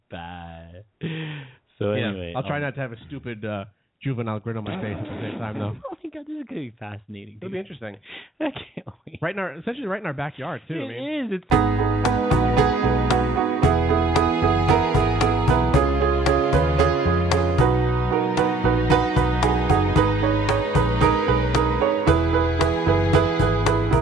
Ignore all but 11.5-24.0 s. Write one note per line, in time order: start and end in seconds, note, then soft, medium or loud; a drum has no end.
11.51 12.15 G#1 medium
11.51 12.27 G#2 medium
11.51 13.61 G#3 medium
11.51 11.76 B3 loud
11.51 13.61 D#4 medium
11.51 11.77 D#4 medium
11.51 11.77 G#4 loud
11.51 13.60 B4 medium
11.51 cajon bass loud
11.78 12.02 B3 medium
11.78 12.03 D#4 medium
11.78 12.04 G#4 medium
12.04 12.29 B3 medium
12.04 12.29 D#4 medium
12.04 12.30 B4 medium
12.04 cajon slap medium
12.30 12.68 A#1 medium
12.30 12.55 B3 medium
12.30 12.56 D#4 medium
12.30 12.56 F#4 medium
12.30 cajon bass loud
12.57 12.81 B3 loud
12.57 12.82 D#4 medium
12.57 12.83 G#4 loud
12.57 cajon bass medium
12.83 13.33 B1 medium
12.83 13.08 B3 medium
12.83 13.09 D#4 medium
12.83 13.09 G#4 medium
13.09 13.34 B3 medium
13.09 13.35 D#4 medium
13.09 13.35 F#4 medium
13.09 cajon slap loud
13.35 13.61 B3 medium
13.35 13.61 D#4 medium
13.35 13.62 F#4 loud
13.62 14.26 E1 medium
13.62 14.38 E3 medium
13.62 15.72 E3 medium
13.62 13.87 B3 medium
13.62 15.72 B3 medium
13.62 13.88 E4 medium
13.62 15.72 G#4 medium
13.62 13.88 G#4 loud
13.62 cajon bass loud
13.89 14.13 B3 medium
13.89 14.14 E4 medium
13.89 14.15 G#4 loud
14.15 14.40 B3 medium
14.15 14.40 E4 medium
14.15 14.41 G#4 medium
14.15 cajon slap loud
14.42 14.79 F#1 medium
14.42 14.67 B3 medium
14.42 14.67 E4 medium
14.42 14.68 G#4 medium
14.69 14.92 B3 loud
14.69 14.93 E4 loud
14.69 14.94 A#4 loud
14.69 cajon bass medium
14.94 15.44 G#1 medium
14.94 15.19 B3 medium
14.94 15.20 E4 medium
14.94 15.20 G#4 medium
14.94 cajon bass loud
15.21 15.46 B3 medium
15.21 15.46 E4 medium
15.21 15.47 G#4 medium
15.21 cajon slap loud
15.47 15.72 B1 medium
15.47 15.73 B3 medium
15.47 15.73 E4 medium
15.47 15.74 B4 loud
15.47 cajon bass loud
15.73 16.37 C#2 loud
15.73 17.56 C#3 medium
15.73 16.49 C#3 medium
15.73 17.56 G#3 medium
15.73 15.98 C#4 medium
15.73 17.56 F4 medium
15.73 15.99 F4 medium
15.73 15.99 G#4 loud
15.73 cajon bass loud
16.00 16.25 C#4 medium
16.00 16.25 F4 medium
16.00 16.26 G#4 loud
16.26 16.51 C#4 medium
16.26 16.52 F4 medium
16.26 16.52 G#4 loud
16.26 cajon slap loud
16.53 16.90 D#2 medium
16.53 16.77 C#4 medium
16.53 16.78 F4 medium
16.53 16.78 B4 medium
16.53 cajon bass loud
16.78 17.04 C#4 loud
16.78 17.04 F4 loud
16.78 17.04 G#4 loud
16.78 cajon bass medium
17.05 17.55 F2 medium
17.05 17.30 C#4 medium
17.05 17.31 F4 medium
17.05 17.31 G#4 medium
17.31 17.57 C#4 medium
17.31 17.57 F4 medium
17.31 17.58 G#4 medium
17.31 cajon slap loud
17.58 18.07 B1 medium
17.58 18.34 B2 medium
17.58 19.93 F#3 medium
17.58 19.93 B3 medium
17.58 18.08 D#4 loud
17.58 22.03 D#4 medium
17.58 18.09 F#4 medium
17.58 18.09 B4 medium
17.58 cajon bass loud
18.11 18.35 D#4 medium
18.11 18.36 F#4 medium
18.11 18.37 A#4 medium
18.37 18.62 D#4 medium
18.37 18.63 F#4 medium
18.37 18.63 B4 medium
18.37 cajon slap loud
18.64 19.01 A#1 medium
18.64 18.89 D#4 medium
18.64 18.89 F#4 medium
18.64 18.89 B4 medium
18.90 19.14 D#4 loud
18.90 19.15 F#4 loud
18.90 19.15 B4 loud
18.90 cajon bass medium
19.16 19.66 B1 medium
19.16 19.41 D#4 medium
19.16 19.41 F#4 medium
19.16 19.42 B4 medium
19.16 19.41 B5 medium
19.16 cajon bass medium
19.42 19.67 D#4 medium
19.42 19.68 F#4 medium
19.42 19.68 G#4 medium
19.42 19.68 G#5 medium
19.42 cajon slap loud
19.69 19.94 F#1 medium
19.69 19.94 D#4 medium
19.69 19.95 F#4 medium
19.69 19.95 G#4 medium
19.69 19.94 F#5 medium
19.69 cajon bass loud
19.96 20.59 G#1 medium
19.96 20.71 G#2 medium
19.96 22.05 G#3 medium
19.96 20.20 D#4 loud
19.96 20.21 G#4 medium
19.96 22.05 B4 medium
19.96 20.22 B4 loud
19.96 cajon bass loud
20.22 20.46 D#4 medium
20.22 20.47 G#4 medium
20.22 20.48 C#5 medium
20.48 20.73 D#4 medium
20.48 20.73 G#4 medium
20.48 20.74 C#5 medium
20.48 cajon slap loud
20.75 21.12 A#1 medium
20.75 20.99 D#4 medium
20.75 21.00 G#4 medium
20.75 21.00 B4 loud
20.75 cajon bass medium
21.00 21.25 D#4 loud
21.00 21.26 G#4 loud
21.00 21.27 A#4 loud
21.00 cajon bass medium
21.27 21.77 B1 medium
21.27 21.52 D#4 medium
21.27 21.53 G#4 medium
21.27 21.53 B4 loud
21.53 21.78 D#4 medium
21.53 21.79 G#4 medium
21.53 21.80 A#4 medium
21.53 cajon slap loud
21.80 22.05 D#4 medium
21.80 22.06 G#4 medium
21.80 22.06 C#5 medium
22.07 22.70 E1 medium
22.07 22.82 E3 medium
22.07 24.02 E3 medium
22.07 24.02 B3 medium
22.07 22.31 E4 loud
22.07 22.32 G#4 medium
22.07 24.02 G#4 medium
22.07 22.32 B4 loud
22.07 cajon bass loud
22.33 22.57 E4 medium
22.33 22.58 G#4 medium
22.33 22.59 B4 loud
22.59 22.84 E4 medium
22.59 22.85 G#4 medium
22.59 22.85 B4 medium
22.59 cajon slap loud
22.86 23.23 F#1 loud
22.86 23.11 E4 medium
22.86 23.12 G#4 medium
22.86 23.12 B4 medium
23.13 23.38 E4 loud
23.13 23.38 G#4 loud
23.13 23.39 B4 loud
23.13 cajon bass medium
23.39 23.88 G#1 medium
23.39 23.64 E4 medium
23.39 23.65 G#4 medium
23.39 23.65 B4 medium
23.39 cajon bass medium
23.66 23.89 E4 medium
23.66 23.90 G#4 medium
23.66 23.91 B4 medium
23.66 cajon slap loud
23.91 24.02 B1 medium
23.91 24.02 E4 medium
23.91 24.02 G#4 medium
23.91 24.02 A#4 medium
23.91 cajon bass medium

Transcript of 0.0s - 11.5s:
bad. So Yeah, anyway, I'll try um, not to have a stupid uh, juvenile grin on my face at the same time, though. Is gonna be fascinating. It'll be interesting. I can't wait. Right in our, essentially right in our backyard too. It I mean, is. It's